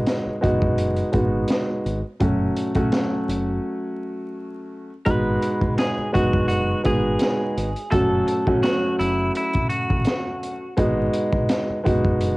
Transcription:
0.00 0.34 G#3 loud
0.00 0.34 B3 medium
0.00 0.34 D#4 medium
0.00 0.35 F#4 loud
0.06 snare loud
0.06 closed hi-hat medium
0.27 muted fingered electric bass stroke soft
0.41 1.03 F#1 medium
0.41 1.08 G#3 medium
0.41 1.08 B3 medium
0.41 1.08 D#4 medium
0.41 1.09 F#4 loud
0.41 kick medium
0.41 closed hi-hat medium
0.62 kick medium
0.78 closed hi-hat medium
0.96 closed hi-hat medium
1.12 1.44 G#1 medium
1.12 1.96 G#3 medium
1.12 1.96 B3 medium
1.12 1.96 D#4 medium
1.12 1.97 F#4 medium
1.12 kick medium
1.12 closed hi-hat medium
1.48 snare loud
1.48 closed hi-hat medium
1.85 2.02 G#1 medium
1.85 closed hi-hat medium
2.20 2.51 F#1 loud
2.20 2.71 F#3 medium
2.20 2.71 A3 medium
2.20 2.71 C#4 medium
2.20 2.71 F#4 loud
2.20 kick loud
2.20 closed hi-hat medium
2.57 closed hi-hat medium
2.75 4.89 F#3 medium
2.75 4.89 A3 medium
2.75 4.89 C#4 medium
2.75 4.89 F#4 loud
2.75 kick loud
2.75 closed hi-hat medium
2.92 snare loud
2.92 closed hi-hat medium
3.28 3.58 F#1 medium
3.28 closed hi-hat medium
5.05 5.36 G#1 loud
5.05 6.05 G#3 loud
5.05 6.05 B3 medium
5.05 6.06 D#4 medium
5.05 6.06 F#4 loud
5.05 5.74 B4 loud
5.05 kick loud
5.05 closed hi-hat loud
5.42 closed hi-hat medium
5.61 kick loud
5.78 6.11 G#4 medium
5.78 snare loud
5.78 closed hi-hat medium
5.98 muted fingered electric bass stroke soft
6.12 6.74 F#1 medium
6.12 6.79 G#3 medium
6.12 6.79 B3 medium
6.12 6.80 D#4 medium
6.12 6.46 F#4 medium
6.12 6.80 F#4 loud
6.12 kick medium
6.12 closed hi-hat medium
6.33 kick loud
6.48 6.81 F#4 medium
6.48 closed hi-hat medium
6.84 7.15 G#1 medium
6.84 7.67 G#3 medium
6.84 7.68 B3 medium
6.84 7.68 D#4 medium
6.84 7.68 F#4 medium
6.84 7.89 G#4 medium
6.84 kick medium
6.84 closed hi-hat medium
7.19 snare loud
7.19 closed hi-hat medium
7.57 7.73 G#1 loud
7.57 closed hi-hat medium
7.76 closed hi-hat medium
7.91 8.22 F#1 loud
7.91 8.42 F#3 medium
7.91 8.42 A3 medium
7.91 8.43 C#4 medium
7.91 8.43 F#4 loud
7.91 8.59 A4 loud
7.91 kick loud
7.91 closed hi-hat loud
8.28 closed hi-hat medium
8.46 10.60 F#3 medium
8.46 10.60 A3 medium
8.46 10.61 C#4 medium
8.46 10.61 F#4 loud
8.46 kick loud
8.63 8.95 F#4 medium
8.63 snare loud
8.63 closed hi-hat loud
8.99 9.29 F#1 loud
8.99 9.31 E4 medium
8.99 closed hi-hat medium
9.35 9.68 E4 medium
9.35 closed hi-hat medium
9.53 kick medium
9.53 closed hi-hat medium
9.70 10.73 F#4 medium
9.70 closed hi-hat medium
9.90 10.04 A1 loud
9.90 kick loud
10.05 snare loud
10.05 closed hi-hat medium
10.43 closed hi-hat medium
10.77 11.08 G#1 loud
10.77 11.77 G#3 loud
10.77 11.77 B3 medium
10.77 11.77 D#4 medium
10.77 11.77 F#4 loud
10.77 kick loud
10.77 closed hi-hat loud
11.13 closed hi-hat medium
11.33 kick loud
11.49 snare loud
11.49 closed hi-hat medium
11.70 muted fingered electric bass stroke soft
11.84 12.36 F#1 medium
11.84 12.36 G#3 medium
11.84 12.36 B3 medium
11.84 12.36 D#4 medium
11.84 12.36 F#4 loud
11.84 kick medium
11.84 closed hi-hat medium
12.05 kick medium
12.21 closed hi-hat medium

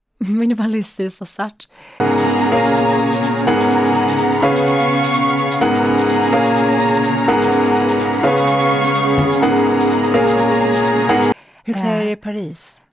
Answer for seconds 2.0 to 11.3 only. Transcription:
2.00 2.49 G#2 medium
2.00 2.49 B3 medium
2.00 2.49 G#4 medium
2.00 3.46 G#4 medium
2.00 6.33 G#4 medium
2.00 2.49 A#4 medium
2.00 2.49 F#5 medium
2.00 2.51 F#5 medium
2.00 3.46 A#5 medium
2.05 tambourine medium
2.14 4.42 A#5 medium
2.18 shaker medium
2.28 tambourine soft
2.28 shaker medium
2.42 shaker soft
2.52 3.45 A#2 medium
2.52 3.45 C#4 medium
2.52 3.87 C#4 medium
2.52 3.45 G#4 medium
2.52 3.45 A#4 medium
2.52 3.46 C#5 medium
2.52 3.45 F5 medium
2.52 tambourine medium
2.65 tambourine soft
2.65 shaker medium
2.76 tambourine medium
2.76 shaker medium
2.89 tambourine soft
2.89 shaker soft
3.00 tambourine medium
3.13 tambourine soft
3.13 shaker medium
3.23 tambourine medium
3.23 shaker medium
3.37 tambourine soft
3.37 shaker soft
3.47 4.40 G#2 medium
3.47 5.59 B3 medium
3.47 4.40 B3 medium
3.47 4.90 B3 medium
3.47 4.40 G#4 medium
3.47 4.41 G#4 medium
3.47 4.40 A#4 medium
3.47 4.40 F#5 medium
3.47 4.41 F#5 medium
3.47 4.41 A#5 medium
3.47 tambourine medium
3.60 tambourine soft
3.60 shaker medium
3.71 tambourine medium
3.71 shaker medium
3.85 tambourine soft
3.85 shaker soft
3.95 tambourine medium
4.08 tambourine soft
4.08 shaker medium
4.18 tambourine medium
4.18 shaker medium
4.32 tambourine soft
4.32 shaker soft
4.42 5.59 C#3 medium
4.42 5.59 C#4 medium
4.42 5.91 C#4 medium
4.42 5.59 G#4 medium
4.42 5.59 B4 medium
4.42 5.59 F5 medium
4.42 5.60 F5 medium
4.42 5.60 C#6 medium
4.42 tambourine medium
4.56 tambourine soft
4.56 shaker medium
4.66 tambourine medium
4.66 shaker medium
4.80 tambourine soft
4.80 shaker soft
4.90 tambourine medium
5.03 tambourine soft
5.03 shaker medium
5.14 tambourine medium
5.14 shaker medium
5.28 tambourine soft
5.28 shaker soft
5.38 tambourine loud
5.51 tambourine soft
5.51 shaker medium
5.61 6.30 G#2 medium
5.61 6.30 B3 medium
5.61 6.32 B3 medium
5.61 6.30 G#4 medium
5.61 7.26 G#4 medium
5.61 6.30 A#4 medium
5.61 6.30 F#5 medium
5.61 6.32 F#5 medium
5.61 8.21 A#5 medium
5.61 tambourine medium
5.61 shaker medium
5.75 tambourine soft
5.75 shaker soft
5.85 tambourine loud
5.95 8.23 A#5 medium
5.99 tambourine soft
5.99 shaker medium
6.09 tambourine medium
6.09 shaker medium
6.22 tambourine soft
6.22 shaker soft
6.33 7.26 A#2 medium
6.33 7.26 C#4 medium
6.33 7.68 C#4 medium
6.33 7.26 G#4 medium
6.33 7.26 A#4 medium
6.33 7.27 C#5 medium
6.33 7.26 F5 medium
6.33 tambourine medium
6.45 11.32 G#4 medium
6.45 tambourine soft
6.45 shaker medium
6.56 tambourine medium
6.56 shaker medium
6.70 tambourine soft
6.70 shaker soft
6.80 tambourine loud
6.93 tambourine soft
6.93 shaker medium
7.04 tambourine soft
7.04 shaker medium
7.18 tambourine soft
7.18 shaker soft
7.28 8.21 G#2 medium
7.28 8.21 B3 medium
7.28 8.71 B3 medium
7.28 10.11 B3 medium
7.28 8.21 G#4 medium
7.28 8.22 G#4 medium
7.28 8.21 A#4 medium
7.28 8.21 F#5 medium
7.28 8.22 F#5 medium
7.28 tambourine loud
7.42 tambourine soft
7.42 shaker medium
7.52 tambourine soft
7.52 shaker medium
7.65 tambourine soft
7.65 shaker soft
7.76 tambourine medium
7.89 tambourine soft
7.89 shaker medium
8.00 tambourine medium
8.00 shaker medium
8.13 tambourine soft
8.13 shaker soft
8.23 9.40 C#3 medium
8.23 9.72 C#4 loud
8.23 9.40 C#4 medium
8.23 9.40 G#4 medium
8.23 9.40 B4 medium
8.23 9.40 F5 medium
8.23 9.41 F5 medium
8.23 9.41 C#6 medium
8.23 tambourine medium
8.37 tambourine soft
8.37 shaker medium
8.42 9.42 B5 medium
8.47 tambourine soft
8.47 shaker medium
8.61 tambourine soft
8.61 shaker soft
8.71 tambourine medium
8.84 tambourine soft
8.84 shaker medium
8.95 tambourine soft
8.95 shaker medium
9.09 tambourine soft
9.09 shaker soft
9.18 tambourine medium
9.18 high conga medium
9.32 tambourine soft
9.32 shaker medium
9.42 10.11 G#2 medium
9.42 10.11 B3 medium
9.42 10.11 G#4 medium
9.42 11.32 G#4 medium
9.42 10.11 A#4 medium
9.42 10.11 F#5 medium
9.42 10.13 F#5 medium
9.42 11.32 A#5 medium
9.42 tambourine medium
9.42 shaker medium
9.56 tambourine soft
9.56 shaker soft
9.66 tambourine medium
9.76 11.32 A#5 medium
9.80 shaker medium
9.90 tambourine soft
9.90 shaker medium
10.04 tambourine soft
10.04 shaker soft
10.14 11.07 A#2 medium
10.14 11.32 C#4 medium
10.14 11.07 C#4 medium
10.14 11.07 G#4 medium
10.14 11.07 A#4 medium
10.14 11.08 C#5 medium
10.14 11.07 F5 medium
10.14 tambourine medium
10.28 tambourine soft
10.28 shaker medium
10.38 tambourine medium
10.38 shaker medium
10.51 tambourine soft
10.51 shaker soft
10.61 tambourine medium
10.75 tambourine soft
10.75 shaker medium
10.85 tambourine soft
10.85 shaker medium
10.99 tambourine soft
10.99 shaker soft
11.09 11.32 G#2 medium
11.09 11.32 B3 medium
11.09 11.32 G#4 medium
11.09 11.32 A#4 medium
11.09 11.32 F#5 medium
11.09 tambourine medium
11.23 tambourine soft
11.23 shaker medium

